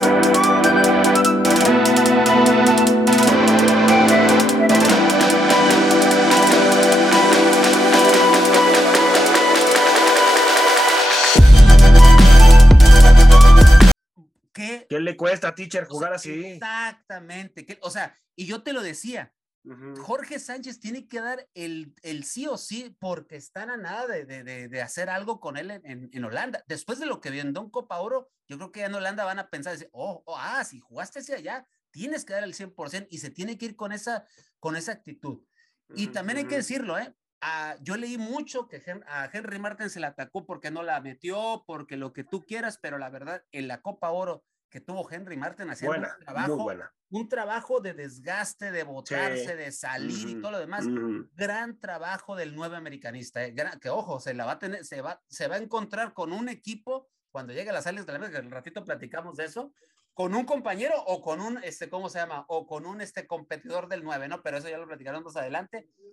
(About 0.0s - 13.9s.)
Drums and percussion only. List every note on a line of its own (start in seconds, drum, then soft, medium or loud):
0.03 closed hi-hat medium
0.23 closed hi-hat medium
0.34 closed hi-hat medium
0.44 closed hi-hat medium
0.64 closed hi-hat medium
0.84 closed hi-hat medium
1.04 closed hi-hat medium
1.15 closed hi-hat medium
1.25 closed hi-hat medium
1.45 closed hi-hat soft
1.50 closed hi-hat medium
1.56 closed hi-hat medium
1.61 closed hi-hat medium
1.65 closed hi-hat medium
1.85 closed hi-hat medium
1.96 closed hi-hat medium
2.06 closed hi-hat medium
2.26 closed hi-hat medium
2.46 closed hi-hat medium
2.67 closed hi-hat medium
2.78 closed hi-hat medium
2.87 closed hi-hat medium
3.07 closed hi-hat soft
3.13 closed hi-hat medium
3.18 closed hi-hat soft
3.23 closed hi-hat medium
3.27 closed hi-hat medium
3.48 closed hi-hat medium
3.59 closed hi-hat medium
3.68 closed hi-hat medium
3.88 closed hi-hat medium
4.08 closed hi-hat medium
4.29 closed hi-hat medium
4.40 closed hi-hat medium
4.49 closed hi-hat medium
4.69 closed hi-hat soft
4.75 closed hi-hat medium
4.80 closed hi-hat soft
4.85 closed hi-hat medium
4.89 snare soft
4.89 closed hi-hat medium
5.10 closed hi-hat medium
5.21 snare soft
5.21 closed hi-hat medium
5.30 closed hi-hat medium
5.50 snare soft
5.50 closed hi-hat medium
5.71 snare medium
5.71 closed hi-hat medium
5.91 closed hi-hat medium
6.02 closed hi-hat medium
6.11 closed hi-hat medium
6.31 snare medium
6.31 closed hi-hat soft
6.37 closed hi-hat medium
6.42 closed hi-hat soft
6.47 closed hi-hat medium
6.52 snare medium
6.52 closed hi-hat medium
6.72 closed hi-hat medium
6.83 closed hi-hat medium
6.92 closed hi-hat medium
7.12 snare medium
7.12 closed hi-hat medium
7.33 snare medium
7.33 closed hi-hat medium
7.53 closed hi-hat medium
7.64 snare medium
7.64 closed hi-hat medium
7.73 closed hi-hat medium
7.94 snare medium
7.94 closed hi-hat soft
7.99 closed hi-hat medium
8.05 closed hi-hat soft
8.09 closed hi-hat medium
8.14 snare medium
8.14 closed hi-hat medium
8.34 snare medium
8.34 closed hi-hat medium
8.45 closed hi-hat medium
8.54 snare medium
8.54 closed hi-hat medium
8.75 snare medium
8.75 closed hi-hat medium
8.95 snare medium
8.95 closed hi-hat medium
9.15 snare medium
9.15 closed hi-hat medium
9.26 closed hi-hat medium
9.35 snare medium
9.35 closed hi-hat medium
9.56 snare medium
9.56 closed hi-hat medium
9.61 closed hi-hat medium
9.67 closed hi-hat medium
9.71 closed hi-hat medium
9.76 snare medium
9.76 closed hi-hat medium
9.87 snare medium
9.96 snare medium
9.96 closed hi-hat medium
10.07 snare medium
10.07 closed hi-hat medium
10.17 snare medium
10.17 closed hi-hat medium
10.28 snare medium
10.37 snare loud
10.37 closed hi-hat medium
10.48 snare medium
10.57 snare loud
10.57 closed hi-hat medium
10.68 snare medium
10.77 snare loud
10.77 closed hi-hat medium
10.88 snare medium
10.88 closed hi-hat medium
10.98 snare medium
11.11 snare medium
11.25 snare medium
11.38 kick loud
11.38 closed hi-hat medium
11.38 crash loud
11.58 closed hi-hat medium
11.70 closed hi-hat medium
11.79 closed hi-hat medium
11.99 closed hi-hat soft
12.05 closed hi-hat medium
12.19 snare loud
12.19 closed hi-hat medium
12.39 closed hi-hat medium
12.51 closed hi-hat medium
12.60 closed hi-hat medium
12.71 kick medium
12.80 closed hi-hat medium
12.86 closed hi-hat medium
12.91 closed hi-hat medium
12.96 closed hi-hat medium
13.00 closed hi-hat medium
13.21 closed hi-hat medium
13.32 closed hi-hat medium
13.41 closed hi-hat medium
13.61 kick medium
13.61 closed hi-hat soft
13.67 closed hi-hat medium
13.81 snare loud
13.81 closed hi-hat medium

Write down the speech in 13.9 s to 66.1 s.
que... ¿Qué le cuesta Teacher jugar o sea, así? Exactamente. Que, o sea, y yo te lo decía, Jorge Sánchez tiene que dar el, el, sí o sí porque están a nada de, de, de hacer algo con él en, en, Holanda. Después de lo que vio en Don Copa Oro, yo creo que ya en Holanda van a pensar, oh, oh, ah, si jugaste hacia allá, tienes que dar el 100% y se tiene que ir con esa, con esa actitud. Y también hay que decirlo, ¿eh? Uh, yo leí mucho que a Henry Martin se le atacó porque no la metió, porque lo que tú quieras, pero la verdad, en la Copa Oro que tuvo Henry Martin haciendo buena, un trabajo, muy buena. un trabajo de desgaste, de botarse, sí. de salir mm -hmm. y todo lo demás. Mm -hmm. Gran trabajo del nuevo americanista, eh. Gran, que ojo, se la va a tener, se va, se va a encontrar con un equipo cuando llegue a las sales de la mesa, que el ratito platicamos de eso, con un compañero o con un, este, ¿cómo se llama? O con un este competidor del 9, ¿no? Pero eso ya lo platicaremos más adelante.